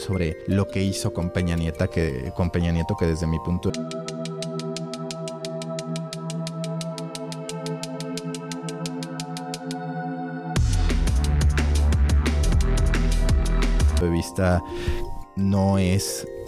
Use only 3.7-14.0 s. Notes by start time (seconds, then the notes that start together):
Already playing: E3 B3 G4 E5
3.74 closed hi-hat
3.91 closed hi-hat
4.08 closed hi-hat
4.25 closed hi-hat
4.42 closed hi-hat
4.59 closed hi-hat
4.76 closed hi-hat
4.94 closed hi-hat
5.11 C4 A4, closed hi-hat
5.28 closed hi-hat
5.45 closed hi-hat
5.62 closed hi-hat
5.79 closed hi-hat
5.96 closed hi-hat
6.13 closed hi-hat
6.30 closed hi-hat
6.47 closed hi-hat
6.64 closed hi-hat
6.81 closed hi-hat
6.98 closed hi-hat
7.15 closed hi-hat
7.32 closed hi-hat
7.49 closed hi-hat
7.66 closed hi-hat
7.83 F#5, closed hi-hat
8.00 closed hi-hat
8.17 closed hi-hat
8.35 closed hi-hat
8.52 closed hi-hat
8.69 closed hi-hat
8.86 closed hi-hat
9.03 closed hi-hat
9.20 closed hi-hat
9.37 closed hi-hat
9.54 closed hi-hat
9.71 closed hi-hat
10.56 E1 E3 B3 G4 E5, kick, closed hi-hat, crash, sub drop
10.73 closed hi-hat, cabasa
10.90 snare, closed hi-hat, cabasa
11.07 D2, kick, open hi-hat, cabasa
11.16 cabasa
11.24 closed hi-hat
11.41 kick, closed hi-hat, cabasa
11.50 cabasa
11.58 snare, closed hi-hat
11.75 open hi-hat, cabasa
11.92 kick, closed hi-hat
12.09 kick, closed hi-hat, cabasa
12.27 snare, closed hi-hat, cabasa
12.44 E1, open hi-hat, cabasa
12.52 kick, cabasa
12.61 closed hi-hat
12.78 E1, kick, closed hi-hat, cabasa
12.86 cabasa
12.95 snare, closed hi-hat
13.03 snare
13.12 open hi-hat, cabasa
13.29 E1, kick, closed hi-hat
13.46 closed hi-hat, cabasa
13.63 snare, closed hi-hat, cabasa
13.80 D2, kick, open hi-hat, cabasa
13.88 cabasa
13.97 closed hi-hat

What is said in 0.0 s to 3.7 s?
sobre lo que hizo con Peña Nieta, que con Peña Nieto que desde mi punto